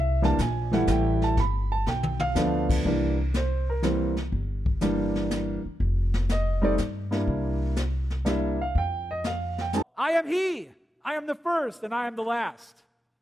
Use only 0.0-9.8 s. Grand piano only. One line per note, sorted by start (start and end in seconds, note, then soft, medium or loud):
0.00 0.24 E5 medium
0.22 0.36 E3 medium
0.22 0.36 G3 medium
0.22 0.37 A#3 medium
0.22 0.37 D4 medium
0.22 0.39 A5 loud
0.42 0.73 G#5 medium
0.71 1.33 E3 medium
0.71 1.34 G3 medium
0.71 1.34 A3 medium
0.71 1.34 E4 medium
0.71 0.88 F#5 medium
0.90 1.22 G5 medium
1.24 1.38 A5 loud
1.40 1.71 B5 loud
1.72 1.86 A5 medium
1.88 2.20 G5 medium
2.21 2.66 F5 loud
2.35 2.84 F3 medium
2.35 2.85 A3 medium
2.35 2.85 B3 medium
2.35 2.85 D4 medium
2.86 3.15 E3 medium
2.86 3.15 G3 medium
2.86 3.15 A#3 medium
2.86 3.16 D4 medium
3.37 3.68 C5 medium
3.70 3.83 A#4 medium
3.82 4.13 E3 medium
3.82 4.13 G3 medium
3.82 4.13 A#3 medium
3.82 4.14 C4 medium
4.81 5.57 E3 medium
4.81 5.58 G3 medium
4.81 5.58 A#3 medium
4.81 5.58 D4 medium
6.32 6.63 D#5 medium
6.62 6.76 G3 medium
6.62 6.76 A3 medium
6.62 6.77 C4 medium
6.62 6.77 D#4 medium
6.62 6.73 D5 loud
7.11 7.73 G3 medium
7.11 7.73 A#3 medium
7.11 7.73 D4 medium
7.11 7.73 E4 medium
8.25 8.56 G3 medium
8.25 8.56 A#3 medium
8.25 8.56 D4 medium
8.25 8.56 E4 medium
8.25 8.60 E5 medium
8.61 8.76 F5 medium
8.78 9.09 G5 medium
9.11 9.25 D#5 medium
9.27 9.58 F5 medium
9.61 9.75 G5 medium
9.73 9.83 G3 medium
9.73 9.83 A3 soft
9.73 9.83 C4 medium
9.73 9.83 D#4 medium
9.73 9.76 G#5 medium
9.77 9.83 A5 medium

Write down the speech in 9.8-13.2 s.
I am he. I am the first and I am the last.